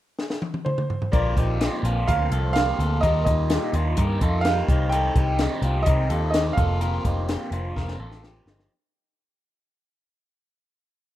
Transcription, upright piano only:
0.65 C5
1.12 D5
2.08 F5
2.53 F5
3.01 D#5
3.24 D#5
4.41 F5
4.89 G5
5.83 D#5
6.30 D#5
6.53 F5

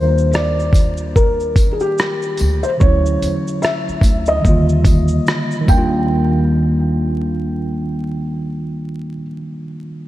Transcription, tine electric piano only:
Already playing: D#3 G3 A#3 D4 F4
2.77 D3 F#3
2.82 A3 C#4
2.86 E4
4.40 D#3 G3
4.45 D3 A#3
4.49 F4
5.61 D#3
5.65 G3 A#3
5.74 D4
5.78 F4

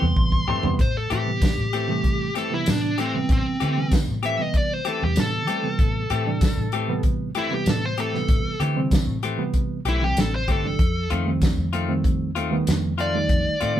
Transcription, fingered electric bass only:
0.02 E2
0.17 A1
0.49 G2
0.79 A2
1.11 A2
1.58 A2
2.36 G2
2.68 A2
3.29 A2
3.46 muted fingered electric bass stroke
3.62 D3
4.08 A2
5.02 E2
5.17 A2
5.48 G3
5.79 A2
6.10 A2
6.57 A2
7.35 G2
7.67 A2
8.29 A2
8.44 muted fingered electric bass stroke
8.60 D3
9.07 A2
9.85 B1
10.17 A1
10.48 G1
10.79 F2
11.11 F2
11.57 F2
12.36 D#2
12.68 F2
13.29 F2
13.47 muted fingered electric bass stroke
13.62 A2

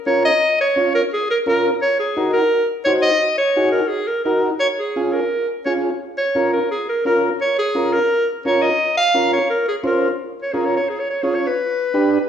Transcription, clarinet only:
0.07 C#5
0.25 D#5
0.61 C#5
0.95 A#4
1.13 G#4
1.30 A#4
1.48 A#4
1.81 C#5
1.99 G#4
2.33 A#4
2.84 C#5
3.02 D#5
3.38 C#5
3.71 A#4
3.88 G#4
4.07 A#4
4.24 A#4
4.60 C#5
4.79 G#4
5.13 A#4
5.66 C#5
6.18 C#5
6.53 A#4
6.71 G#4
6.89 A#4
7.06 A#4
7.41 C#5
7.58 G#4
7.93 A#4
8.46 C#5
8.62 D#5
8.97 F5
9.33 C#5
9.50 A#4
9.68 G#4
9.86 A#4
10.42 C#5
10.53 G#4
10.65 C#5
10.76 C#5
10.89 G#4
10.99 C#5
11.10 C#5
11.22 G#4
11.35 C#5
11.46 B4

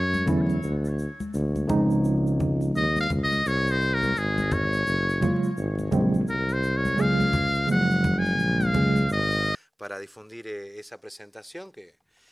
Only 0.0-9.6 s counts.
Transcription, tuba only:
Already playing: F#2
0.28 E2
0.64 D2
1.34 D2
1.69 C#2
2.75 D#2
3.11 C#2
3.46 C2
4.16 G#1
4.87 F#1
5.57 G#1
5.93 A#1
6.28 C2
6.99 C#2
7.70 F#1
8.40 A#1
8.75 C#2
9.10 G#1

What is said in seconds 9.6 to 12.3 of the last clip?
para difundir eh, esa presentación que,